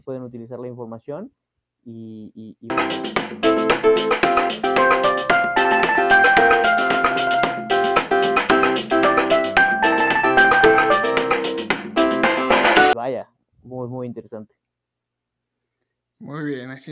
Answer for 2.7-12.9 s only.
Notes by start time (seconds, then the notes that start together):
Already playing: C4 E4 G4 A#4
2.77 G2, cross-stick
2.90 closed hi-hat, low conga
3.04 G2, closed hi-hat, high conga
3.16 kick, closed hi-hat
3.31 high conga
3.43 C4 E4 A4, closed hi-hat
3.57 C2, closed hi-hat, high conga
3.70 kick, cross-stick, closed hi-hat
3.83 E2 C4 E4 A4
3.96 closed hi-hat, high conga, low conga
4.11 cross-stick, closed hi-hat
4.23 F2 C4 F4 G4, kick, closed hi-hat
4.37 cross-stick
4.50 closed hi-hat, high conga
4.63 F2 C4 F4 G4, closed hi-hat
4.76 C5, kick, closed hi-hat
4.90 C2, cross-stick
5.03 D5, closed hi-hat, low conga
5.17 C2, closed hi-hat
5.29 F5, kick, closed hi-hat
5.44 high conga
5.56 C4 F4 G4 A5, closed hi-hat
5.65 A5
5.70 F2 A5, closed hi-hat, high conga
5.80 A5, kick, closed hi-hat
5.89 A5
5.95 F3 C4 F4 G4 A5
6.10 G5, closed hi-hat, high conga, low conga
6.19 G5
6.24 G5, cross-stick, closed hi-hat
6.33 F2 G5, kick, closed hi-hat
6.37 C4 F4 A#4 G5
6.48 G5, cross-stick
6.63 F5, closed hi-hat, high conga
6.73 F5
6.77 F2 C4 F4 G4, closed hi-hat
6.81 F5
6.88 F5, kick, closed hi-hat
6.94 F5
7.04 C2 F5, cross-stick
7.12 F5
7.16 F5, closed hi-hat, low conga
7.27 F5, closed hi-hat
7.31 C2 F5
7.43 kick, closed hi-hat
7.57 high conga
7.70 C4 F4 G4, closed hi-hat
7.84 F2, closed hi-hat, high conga
7.96 kick, cross-stick, closed hi-hat
8.11 G2 C4 F4 G4
8.22 closed hi-hat, high conga, low conga
8.36 cross-stick, closed hi-hat
8.49 C2 C4 E4 G4, kick, closed hi-hat
8.63 cross-stick
8.76 closed hi-hat, high conga
8.90 C2 C4 E4 G4, closed hi-hat
9.02 D5, kick, closed hi-hat
9.17 G2, cross-stick
9.30 E5, closed hi-hat, low conga
9.44 G2, closed hi-hat
9.56 G5, kick, closed hi-hat
9.71 high conga
9.83 C4 E4 A#4 A5, closed hi-hat
9.92 A5
9.97 C2 A5, closed hi-hat, high conga
10.07 A5, kick, closed hi-hat
10.15 A5
10.23 C3 C4 E4 G4 A5
10.37 G5, closed hi-hat, high conga
10.45 G5
10.51 G5, cross-stick, closed hi-hat
10.61 C2 C4 E4 A4 G5, kick, closed hi-hat, low conga
10.68 G5
10.75 G5, cross-stick
10.90 D5, closed hi-hat, high conga
11.03 C2 C4 E4 A#4, closed hi-hat
11.17 kick, closed hi-hat
11.30 G2, cross-stick
11.44 closed hi-hat, low conga
11.57 G2, closed hi-hat, high conga
11.70 kick, closed hi-hat
11.85 high conga
11.96 C4 E4 G4, closed hi-hat
12.11 C2, closed hi-hat, high conga
12.23 A1 C5, kick, snare
12.37 C4 E4 G4
12.50 G1 D5, snare, high conga, low conga
12.64 snare
12.76 G1 A3 D4 F#4 F#5, kick, crash